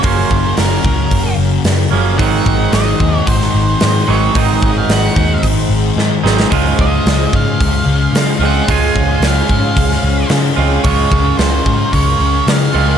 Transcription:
Already playing: analog synth pad C#4 F#4 A#4
0.02 picked electric bass F#1, clean electric guitar F#2 C#3 A#3 C#4, lead electric guitar C5, kick, open hi-hat
0.07 distorted electric guitar F#3
0.31 picked electric bass F#1, kick
0.57 picked electric bass F#1, lead electric guitar A#4, snare, open hi-hat
0.84 picked electric bass C#2, kick
1.11 picked electric bass F#1, kick, open hi-hat
1.37 picked electric bass F#1
1.64 picked electric bass F#2, snare, open hi-hat
1.91 picked electric bass F#1, clean electric guitar F#2 C#3 F3 A#3 C#4, distorted electric guitar F#3
2.18 picked electric bass G#1, clean electric guitar G#2 D#3 F#3 C4 D#4, analog synth pad D#4 G#4 C5 F#5, lead electric guitar F#5, kick, open hi-hat
2.22 distorted electric guitar G#3
2.46 picked electric bass G#1, kick
2.72 picked electric bass G#1, lead electric guitar D#5, snare, open hi-hat
3.00 picked electric bass D#2, kick
3.18 lead electric guitar C#5
3.27 picked electric bass G#1, lead electric guitar C5, kick, open hi-hat
3.41 snare
3.54 picked electric bass G#1
3.80 picked electric bass G#2, snare, open hi-hat
4.07 picked electric bass G#1, clean electric guitar G#2 D#3 F#3 C4 D#4, distorted electric guitar G#3, lead electric guitar C#5
4.34 picked electric bass G#1, clean electric guitar G#2 D#3 F#3 C4 D#4, distorted electric guitar G#3, lead electric guitar D#5, kick, open hi-hat
4.63 picked electric bass G#1, kick
4.78 lead electric guitar F5
4.88 picked electric bass G#1, lead electric guitar F#5, snare, open hi-hat
5.16 picked electric bass D#2, kick
5.43 picked electric bass G#1, kick, open hi-hat
5.69 picked electric bass G#1
5.97 picked electric bass G#2, snare
6.24 picked electric bass G#1, clean electric guitar G#2 D#3 F#3 C4 D#4, distorted electric guitar G#3, snare
6.40 snare
6.50 picked electric bass C#2, clean electric guitar C#3 G#3 F4, analog synth pad C#4 F5, distorted electric guitar C#4, kick, open hi-hat
6.79 picked electric bass C#2, lead electric guitar D#5, kick
7.06 picked electric bass C#2, snare, open hi-hat
7.33 picked electric bass G#2, lead electric guitar F5, kick
7.61 picked electric bass C#2, kick, open hi-hat
7.86 picked electric bass C#2
8.13 picked electric bass C#3, snare, open hi-hat
8.39 picked electric bass C#2, clean electric guitar G#3 C4 F4, distorted electric guitar C#4
8.44 clean electric guitar C#3, lead electric guitar F#5
8.68 picked electric bass C#2, clean electric guitar C#3 G#3 F4, distorted electric guitar C#4, lead electric guitar G#5, kick, open hi-hat
8.95 picked electric bass C#2, kick
9.20 picked electric bass C#2, snare, open hi-hat
9.27 lead electric guitar F5
9.49 picked electric bass G#2, kick
9.76 picked electric bass C#2, kick, open hi-hat
9.91 snare
10.03 picked electric bass C#2
10.29 picked electric bass C#3, snare, open hi-hat
10.56 picked electric bass C#2, clean electric guitar C#3 G#3 C4 F4, distorted electric guitar C#4
10.83 picked electric bass C#2, clean electric guitar C#3 G#3 F4, analog synth pad A#4, lead electric guitar C#5, kick, open hi-hat
10.87 distorted electric guitar C#4
11.11 picked electric bass C#2, kick
11.38 picked electric bass C#2, lead electric guitar C5, snare, open hi-hat
11.66 picked electric bass G#2, kick
11.93 picked electric bass C#2, lead electric guitar C#5, kick, open hi-hat
12.20 picked electric bass C#2
12.47 picked electric bass C#3, lead electric guitar F5, snare, open hi-hat
12.73 picked electric bass C#2, clean electric guitar C#3 G#3 C4 F4, distorted electric guitar C#4

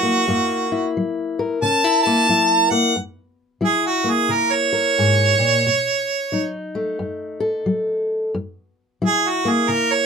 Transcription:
Already playing: steel-string acoustic guitar F#3 E4 A#4, harmonica F#4
0.03 steel-string acoustic guitar A#3
0.28 steel-string acoustic guitar F#2 A#3 E4
0.72 steel-string acoustic guitar E4
0.97 steel-string acoustic guitar F#3
1.39 steel-string acoustic guitar A#4
1.62 steel-string acoustic guitar C#3 C#4, harmonica A5
1.84 steel-string acoustic guitar E4
2.03 steel-string acoustic guitar A#3, harmonica A5
2.29 steel-string acoustic guitar F#3 E4
2.70 steel-string acoustic guitar A#3, harmonica F#5
2.96 steel-string acoustic guitar F#2
3.61 steel-string acoustic guitar F#3 E4, harmonica G#4
3.86 harmonica F#4
4.04 steel-string acoustic guitar A#3
4.10 harmonica G#4
4.29 steel-string acoustic guitar C#3, harmonica A#4
4.52 harmonica C#5
4.73 steel-string acoustic guitar A#4
4.98 steel-string acoustic guitar G#2
5.39 steel-string acoustic guitar A#2
5.66 steel-string acoustic guitar B2
6.32 steel-string acoustic guitar F#3 D#4
6.75 steel-string acoustic guitar A3
6.99 steel-string acoustic guitar F#2
7.40 steel-string acoustic guitar A4
7.66 steel-string acoustic guitar F#3
8.34 steel-string acoustic guitar F#2
9.02 steel-string acoustic guitar F#3 E4
9.06 harmonica G#4
9.28 harmonica F#4
9.45 steel-string acoustic guitar A#3
9.49 harmonica G#4
9.68 steel-string acoustic guitar C#3, harmonica A#4
9.92 harmonica C#5

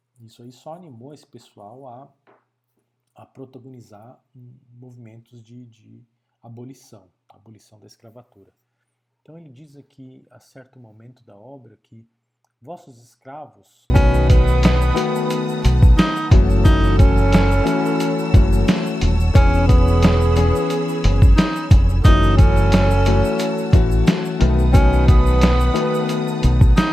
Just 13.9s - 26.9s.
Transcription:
Already playing: fingered electric bass B1, saxophone section F#3 D#4 B4, string section B4 F#5 A5 D#6
13.94 grand piano D#3 A3 B3 F#4, tenor saxophone C#4, kick, closed hi-hat, shaker
14.14 shaker
14.30 tenor saxophone B3, kick, closed hi-hat, shaker
14.48 shaker
14.63 snare, closed hi-hat, shaker
14.82 shaker
14.95 grand piano D#3 A3 B3 F#4, closed hi-hat, shaker
15.16 shaker
15.30 closed hi-hat, shaker
15.49 shaker
15.65 fingered electric bass B1, closed hi-hat, shaker
15.82 kick, shaker
15.98 tenor saxophone D#4, snare, closed hi-hat, shaker
16.16 shaker
16.31 fingered electric bass F#1, grand piano E3 A3 C#4 F#4, saxophone section E3 F#3 A4, string section C#5 E6, kick, closed hi-hat
16.50 shaker
16.64 grand piano E3 A3 C#4 F#4, tenor saxophone D#4, kick, closed hi-hat, shaker
16.84 shaker
16.98 tenor saxophone C#4, kick, closed hi-hat, shaker
17.18 shaker
17.32 snare, closed hi-hat, shaker
17.51 shaker
17.64 grand piano E3 A3 C#4 F#4, closed hi-hat, shaker
17.86 shaker
18.00 closed hi-hat, shaker
18.19 shaker
18.34 fingered electric bass F#1, grand piano E3 A3 C#4 F#4, kick, closed hi-hat, shaker
18.53 shaker
18.68 snare, closed hi-hat, shaker
18.86 shaker
19.01 fingered electric bass D#1, closed hi-hat
19.20 shaker
19.34 fingered electric bass E1, grand piano E3 B3 C#4 G#4, saxophone section E3 C#4 G#4, tenor saxophone C#4, string section G#5 B5, kick, closed hi-hat, shaker
19.54 shaker
19.68 tenor saxophone B3, kick, closed hi-hat, shaker
19.88 shaker
20.03 snare, closed hi-hat, shaker
20.21 shaker
20.36 grand piano E3 B3 C#4 G#4, closed hi-hat, shaker
20.56 shaker
20.70 closed hi-hat, shaker
20.89 shaker
21.04 fingered electric bass F#1, closed hi-hat
21.22 kick, shaker
21.36 tenor saxophone D#4, snare, closed hi-hat, shaker
21.56 shaker
21.71 fingered electric bass F1, kick, closed hi-hat, shaker
21.89 shaker
22.02 fingered electric bass F#1, saxophone section E3 F#3 A4, tenor saxophone D#4, string section C#5 F#5 A5 E6, kick, closed hi-hat, shaker
22.07 grand piano E3 A3 C#4 F#4
22.23 shaker
22.37 tenor saxophone C#4, kick, closed hi-hat, shaker
22.57 shaker
22.72 snare, closed hi-hat, shaker
22.91 shaker
23.05 grand piano E3 A3 C#4 F#4, closed hi-hat, shaker
23.25 shaker
23.39 closed hi-hat, shaker
23.58 shaker
23.73 fingered electric bass A1, grand piano E3 A3 C#4 F#4, kick, closed hi-hat, shaker
23.92 shaker
24.07 snare, closed hi-hat, shaker
24.25 shaker
24.40 fingered electric bass B1, grand piano D#3 A3 B3 F#4, saxophone section F#3 D#4 B4, string section B4 D#6, closed hi-hat
24.59 shaker
24.72 grand piano D#3 A3 B3 F#4, tenor saxophone C#4, kick, closed hi-hat, shaker
24.93 shaker
25.08 tenor saxophone B3, kick, closed hi-hat, shaker
25.26 shaker
25.41 snare, closed hi-hat, shaker
25.61 shaker
25.74 grand piano D#3 A3 B3 F#4, closed hi-hat, shaker
25.95 shaker
26.09 closed hi-hat, shaker
26.28 shaker
26.43 fingered electric bass B1, closed hi-hat, shaker
26.61 kick, shaker
26.76 tenor saxophone D#4, snare, closed hi-hat, shaker

